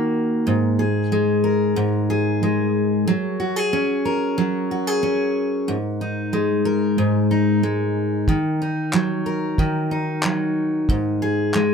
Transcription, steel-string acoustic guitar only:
Already playing: D#3 A#3 D#4 F#4 A#4
0.47 G#2
0.79 G#4
1.12 G#3
1.44 A#4
1.76 G#2
2.10 G#4
2.43 G#3
3.08 F#3
3.40 F#4
3.56 G#4
3.73 C#4
4.05 A#4
4.38 F#3
4.71 F#4
4.87 G#4
5.03 C#4
5.68 G#2
6.01 D#4
6.33 G#3
6.65 A#4
6.98 G#2
7.31 D#4
7.63 G#3
8.29 D#3
8.62 D#4
8.94 F#3
9.26 A#4
9.59 D#3
9.91 D#4
10.25 F#3
10.90 G#2
11.22 G#4
11.55 G#3

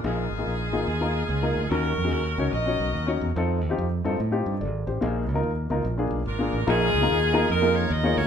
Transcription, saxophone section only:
0.05 D#4 F4 G#4
1.70 C#4 F#4 A#4
2.52 F#4 A#4 D#5
6.26 D4 F4 A#4
6.67 D#4 F4 G#4
7.49 D#4 F4 A#4
7.76 C#5
7.90 D#5
8.16 F#4 A#4 C#5

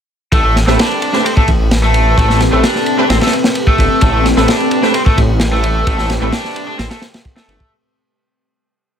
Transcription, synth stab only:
0.68 A3 C4 G4 B4
1.14 A3 C4 G4 B4
2.52 A3 C4 G4 B4
2.98 A3 C4 G4 B4
4.37 A3 C4 G4 B4
4.83 A3 C4 G4 B4
6.22 A3 C4 G4 B4

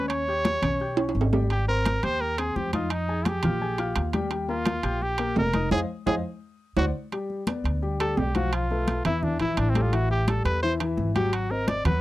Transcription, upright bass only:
Already playing: D#2
0.62 B1
1.15 G#1
2.03 D#2
2.56 F2
3.43 A#1
3.96 D#2
4.83 A#1
5.36 F1
5.71 F2
6.07 F2
6.76 D2
7.64 D2
8.17 B1
9.05 E2
9.40 A#1
9.57 A1
10.45 E2
10.97 G#1
11.85 D#2

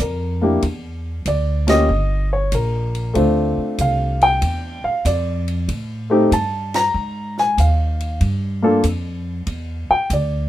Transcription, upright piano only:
0.02 A#4
0.42 A#3 D4 E4 G4
1.28 D5
1.67 A#3 C#4 F4 G4 D#5
2.33 C#5
2.54 A#4
3.14 A3 C4 D4 F4
3.81 F5
4.23 G5
4.84 F5
5.06 D5
6.10 A3 C4 D#4 G4
6.33 A5
6.75 A#5
7.39 G#5
7.60 F5
8.62 A#3 D4 F4 A4
9.91 G5
10.13 D5

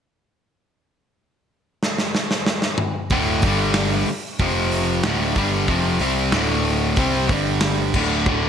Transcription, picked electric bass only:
3.10 D1
3.42 G1
4.08 muted picked electric bass stroke
4.39 F1
5.03 D1
5.36 G1
5.68 F1
6.00 C2
6.32 D1
6.97 C2
7.29 G1
7.94 D1
8.26 D1

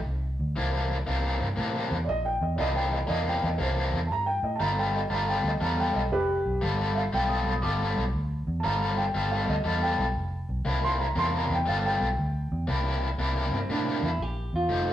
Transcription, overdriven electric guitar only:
0.56 C3 E3 A#3 D4
1.07 C3 E3 A#3 D4
1.56 C3 E3 A#3 D4
2.58 C3 E3 A#3 D4
3.07 C3 E3 A#3 D4
3.58 C3 E3 A#3 D4
4.60 G3 B3 F4 A4
5.10 G3 B3 F4 A4
5.61 G3 B3 F4 A4
6.62 G3 B3 F4 A4
7.13 G3 B3 F4 A4
7.62 G3 B3 F4 A4
8.64 G3 B3 F4 A4
9.15 G3 B3 F4 A4
9.64 G3 B3 F4 A4
10.65 C3 A#3 D4 E4
11.15 C3 A#3 D4 E4
11.66 G3 B3 F4 A4
12.67 C3 A#3 D4 E4
13.18 C3 A#3 D4 E4
13.70 C3 A#3 D4 E4
14.69 F3 A3 D#4 G4

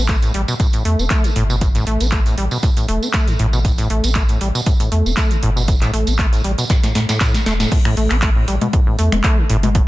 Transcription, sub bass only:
Already playing: A1
0.34 A1
0.85 E2
0.99 E1
1.36 G1
1.87 A1
2.00 A1
2.38 A1
2.88 E1
3.28 A2
3.39 A1
3.90 A1
4.04 A1
4.41 A1
4.92 E2
5.06 E1
5.43 G1
5.94 A1
6.07 A1
6.44 A1
6.95 A2
7.46 E1
7.97 A1
8.11 A1
8.48 A1
8.99 E2
9.12 E1
9.50 G1

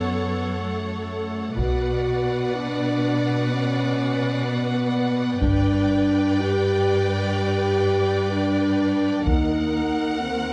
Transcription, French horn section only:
Already playing: B3
0.59 A3
1.57 F#4
2.56 D4
3.52 C#4
4.46 B3
5.39 D4
6.40 G4
7.33 G4
8.31 D4
9.28 D#4
10.20 C4

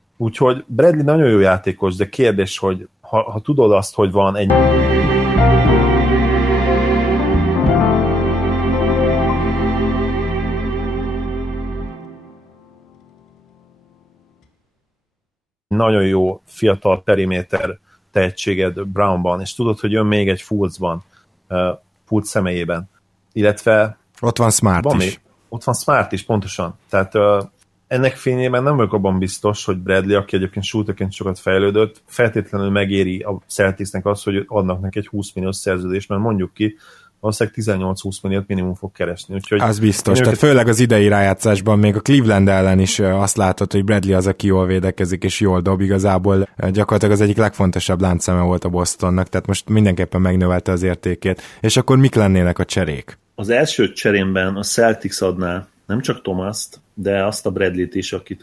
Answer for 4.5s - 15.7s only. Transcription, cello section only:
Already playing: D3 G3 C4 G4
5.67 A#3 F4
7.67 E3 A3 C4 G4

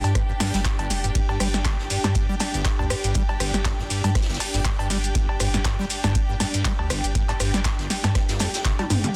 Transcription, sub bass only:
0.04 G2
0.54 G1
0.90 F1
1.15 G1
1.40 G1
1.79 G1
2.04 G2
2.79 D2
3.04 G1
3.15 G1
3.40 G1
3.79 G1
4.04 G2
4.54 G1
5.15 G1
5.40 G1
5.79 G1
6.04 G2
6.79 D2
7.04 G1
7.15 G1
7.40 G1
7.79 G1
8.04 G2
8.65 F1
8.79 G1
8.90 G2

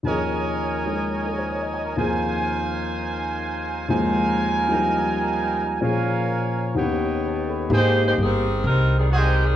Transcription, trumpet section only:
0.06 A#4 C#5 D#5 G#5
1.97 D#4 A#4 C5 F5 G#5
3.88 D#4 A#4 C5 F5 G#5
4.68 C5 D#5 G5 A#5
5.81 A#4 C#5 F5 G#5
6.76 B4 C#5 D#5 G5
7.24 A5
7.49 B5
7.71 G#4 C5 D#5 G5
9.13 G#4 C5 D#5 G#5

